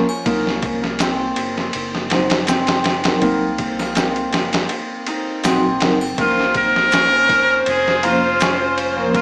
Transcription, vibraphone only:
0.25 F#3 C4 D#4 A#4
2.11 F#3 C4 D#4 C5
3.04 F#3 C4 D#4 A#4
3.22 F#3 C4 D#4 A#4
5.44 F#3 C4 D#4 F#4
5.81 F#3 C4 D#4 A#4
6.18 F3 A#3 C#4 A#4
8.03 F3 A#3 C#4 C5
8.97 F3 A#3 C#4 A#4
9.14 F3 A#3 C#4 A#4

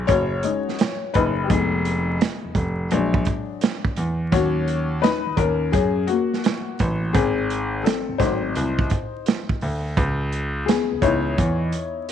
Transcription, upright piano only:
Already playing: G#4
0.07 F#4 C#5
0.43 G#3 C#4 D#4
1.14 D#4 B4
1.44 G4
1.48 G#3 B3 D#4 G#4
2.91 F#3 G#3 D4
4.32 F#3 A#3 C#4 F#4 C#5
5.02 D#4 B4
5.37 C#4 A#4
5.72 C#4 G#4
6.07 A#3 F#4
7.13 C4 G#4
7.84 C4 A4
8.18 F#3 A3 C4 D#4 C5
10.66 B3 G#4
11.02 E3 B3 D#4 E4 C#5

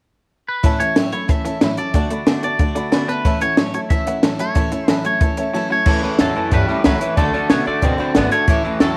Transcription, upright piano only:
0.64 C#5 E5 A5
0.81 E5
0.97 E5 G5
1.13 C#5 E5 B5
1.28 C#5 E5 A5
1.44 C#5 E5 A5
1.62 C#5 E5 B5
1.78 C#5 E5 A5
1.95 D5 F#5 A5
2.11 D5 F#5 B5
2.27 D5 F#5 A5
2.44 D5 F#5 A5
2.60 D5 F#5 A5
2.75 D5 F#5 B5
2.92 D5 F#5 B5
3.08 D5 F#5 A5
3.25 C#5 E5 A5
3.41 C#5 E5 F#5
3.58 C#5 E5 A5
3.74 C#5 E5 A5
3.90 C#5 E5 A5
4.06 C#5 E5 F#5
4.22 C#5 E5 A5
4.39 C#5 E5 A5
4.55 C#5 E5 A5
4.71 C#5 E5 A5
4.87 C#5 E5 A5
5.04 C#5 E5 A5
5.21 C#5 E5 A5
5.37 C#5 E5 A5
5.53 C#5 E5 A5
5.70 C#5 E5 A5
5.87 C#5 E5 A5
6.03 C#5 E5 A5
6.20 C#5 E5 A5
6.35 C#5 E5 A5
6.51 C#5 E5 A5
6.67 C#5 E5 A5
6.84 C#5 E5 A5
7.00 C#5 E5 B5
7.16 D5 F#5 A5
7.33 D5
7.49 D5 F#5 A5
7.65 D5 F#5 A5
7.82 D5 F#5 A5
7.98 D5 F#5 B5
8.15 D5 F#5 A5
8.31 D5 F#5 A5
8.48 C#5 E5 A5
8.65 E5 A5
8.82 G5

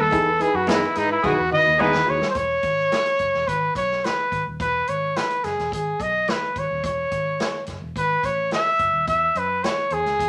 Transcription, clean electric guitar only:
0.67 E3 B3 D#4 G#4
1.79 E3 B3 D#4 G#4

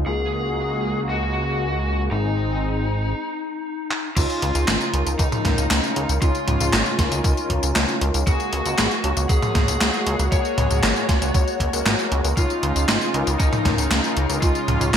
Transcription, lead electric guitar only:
0.06 G#4
1.09 F#4
2.11 D#4
4.17 F4
5.19 D#4
6.22 F4
8.27 F#4
9.29 G#4
10.32 C#5
12.37 F4
13.40 D#4
14.42 F4

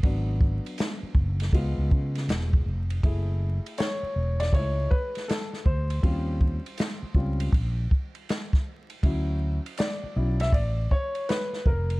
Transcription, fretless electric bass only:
0.04 G#1
1.03 muted fretless electric bass stroke
1.15 F#1
1.53 C#2
1.78 C#2
1.92 C#3
2.28 E1
2.66 F1
3.04 F#1
4.03 muted fretless electric bass stroke
4.16 E1
4.53 C#2
5.66 D2
6.03 D#2
7.03 muted fretless electric bass stroke
7.15 C#2
7.53 A#1
9.03 D2
10.03 muted fretless electric bass stroke
10.16 B1
10.53 A1
11.66 F1

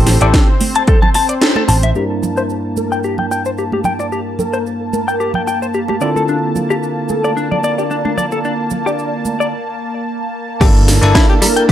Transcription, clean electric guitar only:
0.22 D5
0.76 A5
0.88 A4
1.02 A5
1.15 A5
1.29 D5
1.42 A4
1.56 A4
1.69 A5
1.83 E5
1.96 G4
2.37 C5
2.92 G5
3.04 G4
3.19 G5
3.31 G5
3.46 C5
3.58 G4
3.73 G4
3.85 G5
4.00 D5
4.12 G4
4.53 C5
5.08 G5
5.20 G4
5.35 G5
5.47 G5
5.62 C5
5.74 G4
5.89 G4
6.01 D5
6.16 A4
6.29 D4
6.70 G4
7.24 D5
7.37 D4
7.51 D5
7.64 D5
7.78 G4
7.91 D4
8.05 D4
8.18 D5
8.32 A4
8.45 D4
8.86 G4
9.40 D5
10.61 G4
11.15 E4
11.29 G4
11.42 G3
11.56 G5

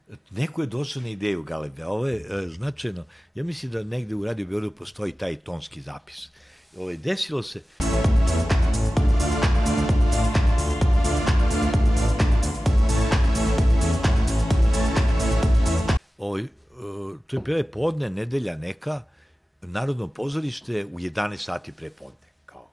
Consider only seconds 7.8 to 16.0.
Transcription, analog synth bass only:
7.81 A1
7.93 A1
8.04 A1
8.27 E2
8.51 A1
8.74 A1
8.97 D2
9.20 D2
9.43 D2
9.66 D2
9.77 D2
9.89 D2
10.12 A1
10.35 D2
10.58 D2
10.81 D2
11.04 D2
11.28 D2
11.51 D2
11.62 D2
11.74 D2
11.97 A1
12.20 D2
12.43 D2
12.66 A1
12.89 A1
13.12 A1
13.35 A1
13.47 A1
13.58 A1
13.81 E2
14.04 A1
14.28 A1
14.51 A1
14.74 A1
14.97 A1
15.20 A1
15.31 A1
15.43 A1
15.66 E2
15.89 A1

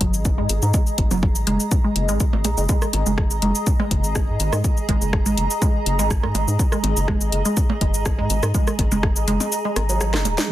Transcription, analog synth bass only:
0.01 F#1
0.14 G#1
0.38 G#2
0.50 G#1
0.62 G#2
0.98 G#1
1.11 F#1
1.36 G#1
1.47 F#1
1.96 F#1
2.09 G#1
2.33 G#1
2.45 A#1
2.58 F#1
2.94 G#1
3.06 F#1
3.31 G#1
3.42 F#1
3.91 F#1
4.04 G#1
4.28 G#2
4.40 G#1
4.53 G#2
4.89 G#1
5.01 F#1
5.26 G#1
5.37 F#1
5.86 F#1
5.99 G#1
6.23 G#2
6.35 G#1
6.48 G#2
6.84 G#1
6.97 F#1
7.21 G#1
7.32 F#1
7.81 F#1
7.94 G#1
8.18 G#2
8.30 G#1
8.43 G#2
8.79 G#1
8.92 F#1
9.16 G#1
9.27 F#1
9.76 G#1
10.14 F#1
10.25 D#1

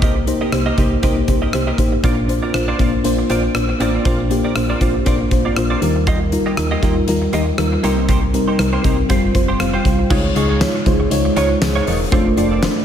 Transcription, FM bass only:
Already playing: C2
0.53 C2
0.78 C2
1.03 C2
1.28 C2
1.53 C2
1.78 A1
2.04 A#1
2.54 A#1
2.79 A#1
3.04 A#1
3.30 A#1
3.55 A#1
3.80 A1
4.05 A#1
4.56 A#1
4.81 A#1
5.06 A#1
5.31 A#1
5.57 A#1
5.82 D#2
6.58 D#2
6.83 D#2
7.08 D#2
7.33 D#2
7.58 D#2
7.84 C2
8.59 C2
8.84 C2
9.10 F1
9.35 F1
9.60 F1
9.85 C2
10.11 C#2
10.36 C#2
10.86 C#2
11.11 C#2
11.37 C#2
11.62 C#2
11.87 E1
12.12 F1
12.38 F1

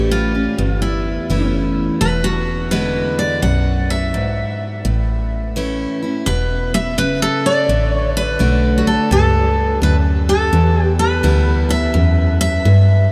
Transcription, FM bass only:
Already playing: A1
0.59 G1
1.30 F#1
2.01 E1
3.43 B1
4.85 A1
6.27 E1
7.69 A1
8.40 B1
9.11 C#2
9.82 D2
10.53 E2
11.24 D2
11.95 E2
12.65 G2

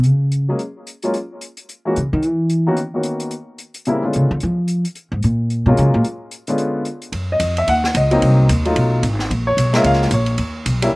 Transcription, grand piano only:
0.49 F#3 G#3 A#3 C#4 G#4
1.03 F#3 G#3 A#3 C#4 F4
1.85 E3 G#3 A#3 C#4 F#4
2.67 D#3 A#3 B3 C#4 F#4
2.94 D#3 A#3 B3 C#4 F#4
3.87 C#3 G3 A#3 C4 E4
4.03 D3 G#3 B3 C#4 F4
5.67 F#3 G#3 A#3 C#4 F4
6.48 D3 G#3 B3 C#4 F4
7.32 D#5
7.58 E5
7.69 F#5
7.97 D#5
8.11 F#3 A#3 C4 D#4
8.66 F#3 A3 D#4 F4
9.47 C#5
9.73 G#3 A#3 C#4 F4 E5
9.82 E5
9.86 F5
10.14 C#5
10.82 G3 A#3 C#4 E4

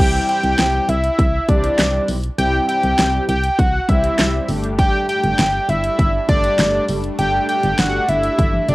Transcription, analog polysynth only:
0.00 G3 C4 E4 G4
1.49 G3 C4 E4 G4
2.39 G3 C4 E4 G4
3.88 G3 C4 E4 G4
4.48 G3 A3 D4 G4
6.29 G3 A3 D4 G4
7.19 G3 A3 D4 G4
8.69 G3 A3 D4 G4

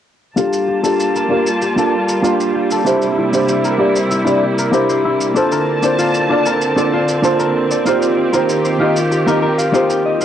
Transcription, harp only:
0.36 F4
0.67 G4
0.83 A4
1.15 A#4
1.31 F4
1.62 G4
1.78 A4
2.08 A#4
2.24 F4
2.55 G4
2.72 A4
3.03 C5
3.18 E4
3.49 G4
3.65 A#4
3.95 C5
4.11 E4
4.43 G4
4.59 A#4
4.89 C5
5.05 E4
5.36 A4
5.52 A#4
5.83 D5
5.98 F4
6.30 A4
6.46 A#4
6.78 D5
6.93 F4
7.24 A4
7.39 A#4
7.71 D5
7.86 F4
8.17 G4
8.33 A#4
8.65 C5
8.80 F4
9.11 G4
9.27 A#4
9.42 A#4
9.58 F5
9.73 F4
9.90 G5
10.05 D#5
10.21 F4

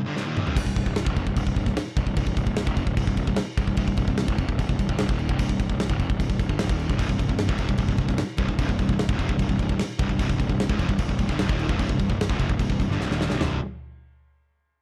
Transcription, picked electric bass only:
0.56 C1
0.66 C1
0.76 C1
0.86 C1
1.06 C#1
1.16 F1
1.27 C1
1.36 C1
1.46 C1
1.56 C1
1.66 C1
1.97 C1
2.06 C1
2.17 C1
2.27 C1
2.36 C1
2.46 C1
2.67 C#1
2.77 F1
2.86 C1
2.97 C1
3.07 C1
3.18 C1
3.27 C1
3.57 C1
3.67 C1
3.77 C1
3.87 C1
3.97 C1
4.08 C1
4.28 C#1
4.38 F1
4.48 C1
4.59 C1
4.69 C1
4.79 C1
4.89 G1
4.99 C1
5.09 D#1
5.29 C1
5.39 C1
5.49 C1
5.59 C1
5.70 C1
5.90 C#1
5.99 F1
6.09 C1
6.19 C1
6.29 C1
6.39 C1
6.49 G1
6.62 C1
6.70 D#1
6.89 C1
6.99 C1
7.09 C1
7.19 C1
7.29 C1
7.49 C#1
7.59 F1
7.69 C1
7.78 C1
7.88 C1
7.98 C1
8.09 C1
8.38 C1
8.49 C1
8.59 C1
8.68 C1
8.79 C1
8.89 C1
9.09 C#1
9.18 F1
9.29 C1
9.39 C1
9.49 C1
9.59 C1
9.69 C1
9.99 C1
10.10 C1
10.19 C1
10.29 C1
10.39 C1
10.50 C1
10.69 C#1
10.79 F1
10.89 C1
10.98 C1
11.09 C1
11.19 C1
11.29 G1
11.40 C1
11.49 D#1
11.69 C1
11.80 C1
11.90 C1
12.00 C1
12.10 C1
12.30 C#1
12.39 F1
12.49 C1
12.59 C1
12.70 C1
12.79 C1
12.89 G1
13.00 C1
13.10 D#1
13.30 C1
13.39 C1

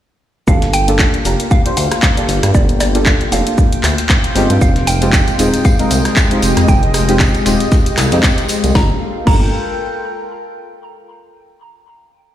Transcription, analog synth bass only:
0.48 G1
1.25 F1
1.77 D2
2.29 G1
2.43 G2
2.55 G1
3.32 F1
3.84 D2
4.36 G1
4.50 G2
4.61 F1
5.39 D#1
5.91 C2
6.42 F1
6.57 F2
6.68 F1
7.46 D#1
7.98 C2
8.12 F2
8.64 C2
8.75 G1
9.27 G1

